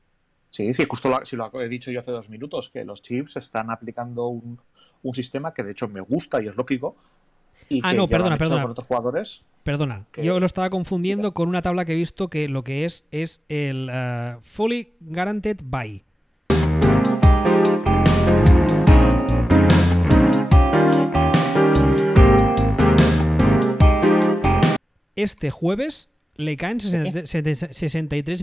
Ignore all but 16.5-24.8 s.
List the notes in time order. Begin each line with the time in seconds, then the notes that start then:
Already playing: D#2
16.63 muted clean electric guitar stroke, closed hi-hat
16.81 G#1 C3 G#3 A#3 G4, muted clean electric guitar stroke, closed hi-hat
17.05 closed hi-hat
17.22 G#3 D#4 G4, kick, closed hi-hat
17.45 F3 G#3 D#4 G4, closed hi-hat
17.65 closed hi-hat
17.86 F1 G#3 D#4 G4, closed hi-hat
18.06 snare, closed hi-hat
18.27 F3 G#3 D#4, closed hi-hat
18.46 F2, kick, closed hi-hat
18.68 G#1, closed hi-hat
18.87 A#1 C#3 G#3 C4 C#4 D#4 G#4, kick, closed hi-hat
19.10 closed hi-hat
19.28 A#1, closed hi-hat
19.50 F2 C#3 G#3 C4 D#4, closed hi-hat
19.70 snare, closed hi-hat
19.91 muted clean electric guitar stroke, closed hi-hat
20.09 A#1 C#3 G#3 C4 D#4, muted clean electric guitar stroke, kick, closed hi-hat
20.33 closed hi-hat
20.51 C#4 F4 G4, kick, closed hi-hat
20.73 D#3 G3 C#4 F4, closed hi-hat
20.93 closed hi-hat
21.14 D#2 C#4 F4 G4, closed hi-hat
21.34 snare, closed hi-hat
21.55 D#3 G3 C#4 G4, closed hi-hat
21.75 C#2, closed hi-hat
21.98 closed hi-hat
22.15 G#1 C3 G#3 A#3 C4 G4, kick, closed hi-hat
22.39 closed hi-hat
22.57 G#1, closed hi-hat
22.78 D#2 C3 G#3 A#3 G4, closed hi-hat
22.98 snare, closed hi-hat
23.20 muted clean electric guitar stroke, closed hi-hat
23.39 G#1 C3 G#3 A#3 G4, muted clean electric guitar stroke, closed hi-hat
23.62 closed hi-hat
23.80 G#3 D#4 G4, kick, closed hi-hat
24.02 F3 G#3 D#4 G4, closed hi-hat
24.22 closed hi-hat
24.44 F1 G#3 D#4 G4, closed hi-hat
24.63 snare, closed hi-hat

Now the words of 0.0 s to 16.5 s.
Sí, sí, justo lo, si lo he dicho yo hace dos minutos, que los chips están aplicando un, sistema que de hecho me gusta y es lógico. Y ah, no, perdona, perdona. otros jugadores perdona, yo lo estaba confundiendo con una tabla que he visto que lo que es es el uh, Fully Guaranteed Buy